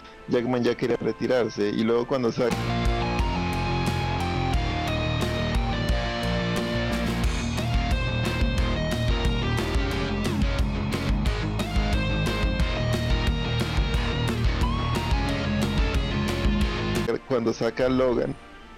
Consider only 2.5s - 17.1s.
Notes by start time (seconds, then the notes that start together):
Already playing: A#2 F3 A#3
2.50 A#1 A#2 F3 A#3 G5, snare, crash
2.67 A#1 F5
2.85 A#1, kick, crash
3.02 A#1 G#5
3.19 F1 F2 C3 F3 A#5, kick, crash
3.35 F2 G#5
3.52 F1, crash
3.68 F1
3.85 F1 F2 C3, snare, crash
3.90 F3
4.02 F1
4.19 F1 G5, crash
4.35 F1
4.53 D#1 D#2 A#2 D#3 F5, kick, crash
4.70 D#2
4.87 D#1 D#5, crash
5.04 D#1
5.20 D#1 D#2 A#2 D#5, snare, crash
5.25 D#3
5.38 D#1
5.54 D#1 G5, kick, crash
5.71 A1 D5
5.89 A#1 A#2 F3 A#3, kick, crash
6.05 A#2
6.23 A#1, crash
6.40 A#1
6.56 A#1 A#2 F3 A#3, snare, crash
6.74 A#1
6.90 A#1, snare
7.07 A#1, snare
7.22 D#1 D#2 A#2 D#3, kick, crash
7.41 D#1 D#2 A#2
7.57 D#1 D#2 A#2 F5, snare, crash
7.73 D#1 D#2 A#2 D#3, kick
7.91 D#1 D#2 A#2 C5, kick, crash
8.08 D#1 D#2 A#2
8.23 D#1 D#2 A#2 D#3 C5, snare, crash
8.41 C#2 D#2 A#2, kick
8.58 D#1 D#2 A#2 D#3, kick, crash
8.75 D#1 D#2 A#2 D#5
8.91 D#1 D#2 A#2, snare, crash
9.08 D#1 D#2 A#2 D#3 A#4, kick
9.25 D#1 D#2 A#2, kick, crash
9.42 D#1 D#2 A#2 G4
9.57 D#1 D#2 A#2 D#3, snare, crash
9.75 F1 C#3 G#3 C#4, kick
9.91 F1 C#3 G#3 C#4, crash
10.08 F1 C#3 G#3
10.24 F1 C#3 G#3, snare, crash
10.42 F1 C#3 G#3 C#4, kick
10.59 F1 C#3 G#3, kick, crash
10.75 F1 C#3 G#3
10.92 F1 C#3 G#3 C#4, snare, crash
11.08 D#2 C#3 G#3, kick
11.25 G#1 G#2 D#3 G#3, kick, crash
11.42 G#1 G#2 D#3
11.59 G#1 G#2 D#3 F5, snare, crash
11.75 G#1 G#2 D#3 G#3, kick
11.93 G#1 G#2 D#3 C5, kick, crash
12.10 G#1 G#2 D#3
12.26 G#1 G#2 D#3 G#3 C5, snare, crash
12.43 F2 G#2 D#3, kick
12.60 D#1 D#2 A#2 D#3, kick, crash
12.77 D#1 D#2 A#2 D#5
12.93 D#1 D#2 A#2, snare, crash
13.10 D#1 D#2 A#2 D#3 A#4, kick
13.27 D#1 D#2 A#2, kick, crash
13.43 D#1 D#2 A#2 D#3 A#4
13.60 D#1 D#2 A#2 D#3, snare, crash
13.77 C#2 D#2 A#2, kick
13.94 D#1 D#2 A#2 D#3, kick, crash
14.11 D#1 D#2 A#2
14.28 D#1 D#2 A#2, snare, crash
14.44 D#1 D#2 A#2 D#3, kick
14.61 D#1 D#2 A#2 C#6, kick, crash
14.78 D#1 D#2 A#2 D#3
14.95 E1 D#2 A#2 D#3 A#5, snare, crash
15.11 F1 C#3 G#3 C#4 G#5, kick
15.26 F1 C#3 G#3 C#4 D#5, crash
15.44 F1 C#3 G#3 C#5
15.60 F1 C#3 G#3 A#4, snare, crash
15.78 F1 C#3 G#3 C#4 A4, kick
15.94 F1 C#3 G#3 C#4 G#4, kick, crash
16.10 F1 C#3 G#3 C#4 F4
16.27 F1 C#3 G#3 C#4, snare, crash
16.43 D#2 C#3 G#3, kick
16.61 G#1 G#2 D#3 G#3, kick, crash
16.77 G#1 G#2 D#3
16.95 G#1 G#2 D#3, snare, crash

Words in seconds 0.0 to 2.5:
Jackman ya quería retirarse y luego cuando,